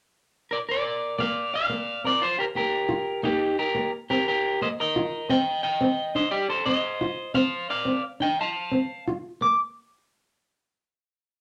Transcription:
0.51 A#4 D5
0.69 A#4 D5
1.18 A#3 D5 F5
1.54 D5 F5
1.70 A#3
2.04 C4 A#4 D5
2.22 F4 C5
2.39 G4 A#4
2.55 A#3 G4 A#4
2.89 F4
3.23 A#3 D#4 G4
3.59 G4 A#4
3.75 A#3
4.10 C4 G4 A#4
4.28 G4 A#4
4.62 A#3 C5 D#5
4.80 A#4 D#5
4.96 F4
5.30 C4 D#5 G5
5.63 D#5 G5
5.81 C4
6.15 D4 C5 D#5
6.31 G4 D5
6.50 A4 C5
6.66 C4 C5 D#5
7.01 F4
7.34 C4 C5 F5
7.70 D5 F5
7.85 C4
8.20 D4 D#5 G5
8.41 F5 A5
8.72 C4
9.08 F4
9.41 A#3 D6

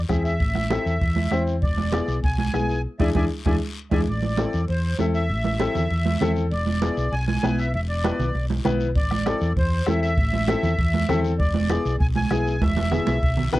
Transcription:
0.09 E2 C4 E4 G#4 E5, bombo low, bombo rim, high conga, short guiro
0.25 E5, high conga, short guiro
0.40 A1, bombo low, long guiro
0.55 bombo rim, high conga
0.70 C4 E4 A4, bombo rim, high conga, short guiro
0.86 E2, short guiro
1.01 E2, bombo low, high conga, long guiro
1.16 high conga
1.31 E2 C4 E4 C5, bombo rim, high conga, short guiro
1.47 high conga, short guiro
1.62 E1 D5, bombo low, long guiro
1.78 high conga
1.92 B3 E4 G#4, bombo rim, high conga, short guiro
2.08 B1, short guiro
2.23 B1 G#5, bombo low, high conga, long guiro
2.38 G#5, high conga
2.54 B1 B3 E4 G#4, bombo rim, high conga, short guiro
2.69 high conga, short guiro
2.99 E2 D4 E4 G#4 D5 E5 G#5, bombo low, high conga, long guiro
3.15 E2 D4 E4 G#4 D5 E5 G#5, bombo low, high conga, long guiro
3.46 E2 D4 E4 G#4 D5 E5 G#5, bombo low, high conga, long guiro
3.91 E2 D4 E4 G#4 D5 E5 G#5, bombo low, high conga, long guiro
4.07 A1 D5, long guiro
4.22 high conga
4.37 C4 E4 A4, high conga, short guiro
4.53 E2, short guiro
4.68 E2 C5, high conga, long guiro
4.99 E2 C4 E4 A4 E5, high conga, short guiro
5.14 E5, high conga, short guiro
5.29 A1, long guiro
5.44 high conga
5.60 C4 E4 A4, high conga, short guiro
5.75 E2, low conga, short guiro
5.90 E2, high conga, long guiro
6.06 high conga
6.21 E2 C4 E4 A4, high conga, low conga, short guiro
6.36 high conga, short guiro
6.51 E1 D5, long guiro
6.67 high conga
6.82 B3 E4 G#4, high conga, short guiro
6.97 B1, short guiro
7.12 B1 G#5, high conga, long guiro
7.27 G#5, high conga
7.43 B1 B3 E4 B4, high conga, short guiro
7.58 E5, high conga, short guiro
7.74 E1 E5, long guiro
7.89 D5
8.04 B3 E4 B4, high conga, short guiro
8.19 B1, low conga, short guiro
8.35 B1, high conga, long guiro
8.50 high conga
8.65 B1 B3 E4 B4, high conga, low conga, short guiro
8.80 high conga, short guiro
8.95 A1 D5, bombo low, long guiro
9.11 bombo rim, high conga
9.26 C4 E4 A4, bombo rim, high conga, short guiro
9.41 E2, short guiro
9.56 E2 C5, bombo low, high conga, long guiro
9.87 E2 C4 E4 A4 E5, bombo rim, high conga, short guiro
10.02 E5, high conga, short guiro
10.17 A1, bombo low, long guiro
10.33 high conga
10.48 C4 E4 A4, bombo rim, high conga, short guiro
10.63 E2, low conga, short guiro
10.78 E2, bombo low, high conga, long guiro
10.94 high conga
11.09 E2 C4 E4 A4, bombo rim, high conga, low conga, short guiro
11.24 high conga, short guiro
11.39 E1 D5, bombo low, long guiro
11.54 high conga
11.69 B3 E4 G#4, bombo rim, high conga, short guiro
11.85 B1, short guiro
12.00 B1 G#5, bombo low, high conga, long guiro
12.16 G#5, high conga
12.31 B1 B3 E4 G#4, bombo rim, high conga, short guiro
12.47 high conga, short guiro
12.61 E1 E5, bombo low, high conga, long guiro
12.77 high conga
12.91 B3 E4 G#4, bombo rim, low conga, short guiro
13.07 B1, high conga, short guiro
13.23 B1, bombo low, long guiro
13.37 low conga
13.53 B1 B3 E4 B4, bombo rim, low conga, short guiro

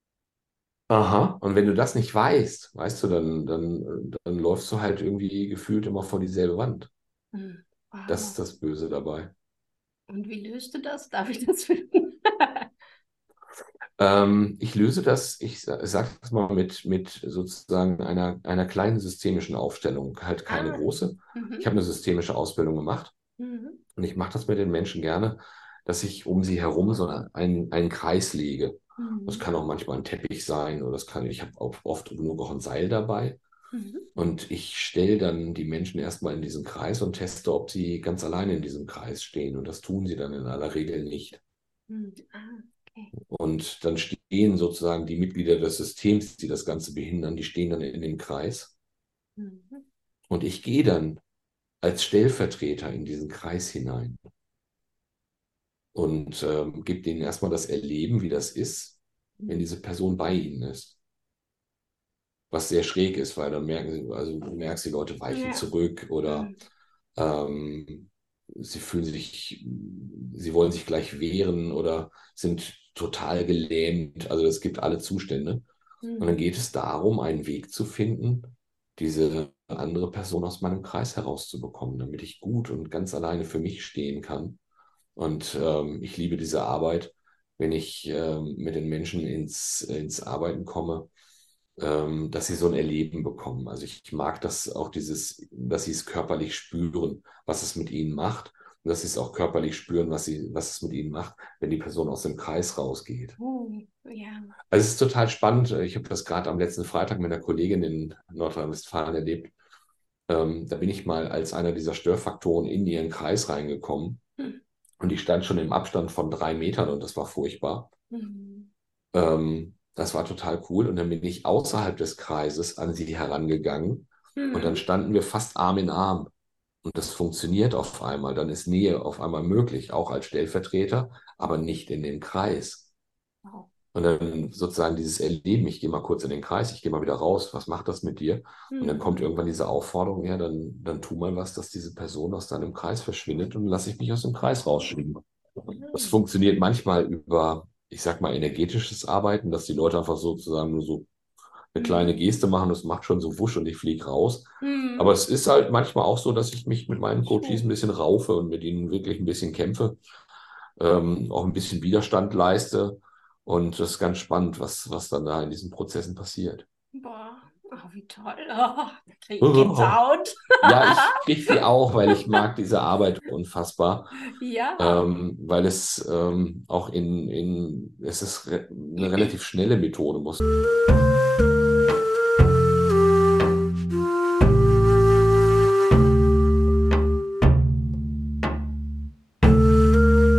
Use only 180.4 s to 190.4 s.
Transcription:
Already playing: D2
180.40 A4
180.64 A#4
180.88 D2 C5, frame drum, darbuka dum
181.39 D2 A#4
181.64 darbuka ka
181.88 A4, darbuka tek, frame drum
182.15 A#4
182.39 F2 A4, frame drum, darbuka dum
182.90 G4, darbuka ka
183.40 darbuka tek, frame drum
183.91 F4
184.41 A1 G4, frame drum, darbuka dum
184.92 darbuka ka
185.91 D2, frame drum, darbuka dum
186.68 darbuka ka
186.91 darbuka tek, frame drum
187.42 D2, frame drum, darbuka dum
187.94 darbuka ka
188.43 darbuka tek, frame drum
189.43 D2 A4, frame drum, darbuka dum
189.94 A#4, darbuka ka

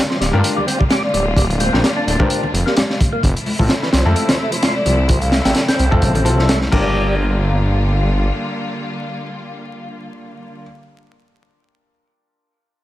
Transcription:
Already playing: D3 G3 A#3 F4
0.10 F3, snare
0.20 D1 G3, snare, closed hi-hat
0.33 G2 D4 F4 G4 A#4, high conga, low conga
0.44 closed hi-hat
0.57 G3, low conga
0.67 C4, closed hi-hat
0.80 G3, kick
0.90 G4, snare, closed hi-hat, high conga
1.04 D5
1.14 D1 G3 D5, closed hi-hat
1.37 G3, kick, closed hi-hat
1.50 closed hi-hat
1.60 C4, closed hi-hat, high conga
1.73 A#1 D4 F4 G4 A#4, snare, low conga
1.83 G3, snare, closed hi-hat
1.96 D4
2.07 D1, closed hi-hat
2.19 G2 D4 F4 G4 A#4 C5, kick, high conga, low conga
2.30 C5, closed hi-hat
2.43 D4, low conga
2.53 F1, closed hi-hat
2.66 A#3 G4, snare
2.77 G3 G4, snare, closed hi-hat, high conga
2.90 snare
3.01 kick, closed hi-hat
3.13 A#3
3.23 F1 C3 F3 A3 E4, kick, closed hi-hat
3.37 closed hi-hat
3.46 open hi-hat, high conga
3.59 A1 F3 C4 E4 F4 A4, kick, low conga
3.69 F3, snare, closed hi-hat
3.83 E3, snare
3.93 C2 F3, snare, closed hi-hat
4.05 F2 C4 E4 F4 A4, high conga, low conga
4.16 closed hi-hat
4.29 F3, snare, closed hi-hat, low conga
4.39 A3
4.52 F3, closed hi-hat
4.63 F4, snare, closed hi-hat, high conga
4.75 D5
4.85 C2 F3 D5, closed hi-hat
5.09 F3, kick, closed hi-hat
5.21 F5, closed hi-hat
5.32 A3, snare, closed hi-hat, high conga
5.45 A1 C4 E4 F4 A4 G5, snare, closed hi-hat, low conga
5.55 F3, snare, closed hi-hat
5.68 C4, snare, closed hi-hat
5.79 C2, closed hi-hat
5.91 F2 C4 E4 F4 A4, kick, high conga, low conga
6.02 A1, kick, closed hi-hat
6.15 C4, closed hi-hat, low conga
6.25 C2 F3 C4 E4 F4 A4, closed hi-hat
6.38 F3, snare
6.49 A3, snare, closed hi-hat, high conga
6.62 snare
6.72 G1 D3 G3 A#3 D4 F4 G4 A#4, kick, crash

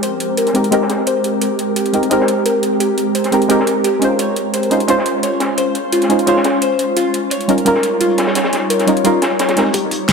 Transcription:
Already playing: G#3 C4 G4 A#4
0.03 C5, closed hi-hat
0.20 closed hi-hat
0.37 A#4, closed hi-hat
0.47 snare, closed hi-hat
0.53 G#3 C4 D#4 G4 A#4, closed hi-hat
0.64 closed hi-hat
0.71 G#3 C4 D#4 G4 A#4, closed hi-hat
0.81 snare
0.89 snare, closed hi-hat
0.98 closed hi-hat
1.06 C5, closed hi-hat
1.16 closed hi-hat
1.24 closed hi-hat
1.41 A#4, closed hi-hat
1.59 closed hi-hat
1.76 G4, closed hi-hat
1.86 closed hi-hat
1.92 G#3 C4 D#4 G4 A#4, closed hi-hat
2.03 closed hi-hat
2.10 G#3 C4 D#4 G4 A#4 C5, closed hi-hat
2.20 snare
2.28 closed hi-hat
2.46 A#4, closed hi-hat
2.55 closed hi-hat
2.63 closed hi-hat
2.73 closed hi-hat
2.80 G4, closed hi-hat
2.97 closed hi-hat
3.15 C5, closed hi-hat
3.24 snare, closed hi-hat
3.31 G#3 C4 D#4 G4 A#4, closed hi-hat
3.42 closed hi-hat
3.48 G#3 C4 D#4 G4 A#4, closed hi-hat
3.60 snare
3.67 closed hi-hat
3.84 G4, closed hi-hat
3.93 closed hi-hat
3.99 G#3 C#4 D#4 F4, closed hi-hat
4.04 C5
4.19 C#4 F4 C5 C#5, closed hi-hat
4.36 closed hi-hat
4.54 C5, closed hi-hat
4.63 closed hi-hat
4.70 G#3 C#4 D#4 F4 C5, closed hi-hat
4.80 closed hi-hat
4.87 G#3 C#4 D#4 F4 C5, closed hi-hat
4.98 snare
5.05 closed hi-hat
5.23 C#5, closed hi-hat
5.33 closed hi-hat
5.40 snare, closed hi-hat
5.49 closed hi-hat
5.57 C5, closed hi-hat
5.75 closed hi-hat
5.92 F4, closed hi-hat
6.02 snare, closed hi-hat
6.09 G#3 C#4 D#4 F4 C5, closed hi-hat
6.19 closed hi-hat
6.26 G#3 C#4 D#4 F4 C5 C#5, closed hi-hat
6.36 snare
6.44 snare, closed hi-hat
6.54 closed hi-hat
6.61 C5, closed hi-hat
6.72 closed hi-hat
6.79 closed hi-hat
6.96 G3 D#4 F4 C#5, closed hi-hat
7.14 closed hi-hat
7.30 C#5, closed hi-hat
7.41 closed hi-hat
7.47 G3 C#4 D#4 F4 A#4, closed hi-hat
7.58 closed hi-hat
7.65 G3 C#4 D#4 F4 A#4, closed hi-hat
7.74 snare
7.83 closed hi-hat
8.00 F4, closed hi-hat
8.10 closed hi-hat
8.18 snare, closed hi-hat
8.27 snare, closed hi-hat
8.35 C#5, snare, closed hi-hat
8.44 snare, closed hi-hat
8.53 snare, closed hi-hat
8.70 A#4, closed hi-hat
8.79 snare, closed hi-hat
8.86 G3 C#4 D#4 F4 A#4, closed hi-hat
8.97 closed hi-hat
9.04 G3 C#4 D#4 F4 A#4, closed hi-hat
9.22 snare, closed hi-hat
9.31 closed hi-hat
9.39 C#5, snare, closed hi-hat
9.49 snare, closed hi-hat
9.56 G#3 C4 D#4 G4 A#4, snare, closed hi-hat
9.66 closed hi-hat
9.74 A#3 G4 G#4 C5, kick, closed hi-hat
9.91 kick, closed hi-hat
10.08 C5, snare, closed hi-hat

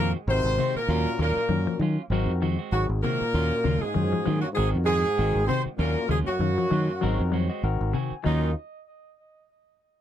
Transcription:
Already playing: F2 D#3 G#3 C4 F#4 A#4
0.00 A#2 D#3 A#3
0.27 G#1 C3 C4 D#4 F#4 A#4 C5
0.44 G#1
0.58 C3 D#3 G#3 C4 F#4
0.76 A#2 A#3 A#4, muted fingered electric bass stroke
0.88 D#2 F#3 A#3 C#4 F4 F#4 A#4
1.19 D#2 A#2 F#3 A#3 C#4 F4 A#4, muted clean electric guitar stroke
1.36 muted fingered electric bass stroke
1.49 F#2 D#3 C#4 F4 F#4 A#4
1.67 F3
1.79 D#3 F#3 C#4 F4, muted clean electric guitar stroke
2.10 G#1 F#3 G#3 C4 D#4 F#4 A#4, muted clean electric guitar stroke
2.26 F2
2.42 D#3 G#3 C4 F#4, muted clean electric guitar stroke
2.59 G#3 C4 F#4
2.72 G#1 F#2 F#3 C4 D#4 F#4 G#4
2.89 G#1
3.03 A#2 C3 D#3 G#3 A#3 C4 F#4 A#4
3.21 muted fingered electric bass stroke
3.34 D#2 A#3 C#4 F4 F#4 A#4, muted clean electric guitar stroke
3.64 D#2 C#3 F#3 A#3 C#4 F4
3.79 G#2 G#3 G#4, muted fingered electric bass stroke
3.94 F#2 D#3 C#4 F4 F#4 C5
4.13 F3
4.25 D#3 F#3 A#3 C#4 F4
4.40 F#2 F#3 F#4
4.52 G#2 D#3 G#3 G#4
4.57 G#1 G#3 C4 D#4 F#4 A#4, muted clean electric guitar stroke
4.75 F2
4.84 G#2 D#3 G#3 G#4
4.88 F#4
5.17 G#1 D#3 G#3 C4 D#4 F#4 A#4
5.35 G#1
5.45 C3 D#3 G#3 C4 F#4 C5
5.66 muted fingered electric bass stroke
5.75 A#2 F#3 A#3
5.79 D#2 A#3 C#4 F4 F#4 A#4
6.05 D#2 G#2 C#3 G#3
6.09 F#3 A#3 C#4 F4 G#4
6.24 F#2 F#3 F#4, muted fingered electric bass stroke
6.39 F#2 D#3 C#4 F#4 A#4 F5
6.58 F3
6.71 D#3 F#3 A#3 C#4 F4
7.01 G#1 D#3 F#3 G#3 C4 D#4 F#4 A#4
7.19 F2
7.32 D#3 F#3 G#3 C4 F#4 C#5
7.49 G#3 C4 F#4 D#5
7.63 G#1 C4 D#4 F#4 A#4 F#5
7.81 G#1
7.93 C3 D#3 C4 F#4 G#5, muted clean electric guitar stroke
8.11 muted fingered electric bass stroke
8.23 D#2 D#3 F#3 A#3 C#4 D#4 F4 F#4 A#4 D#5

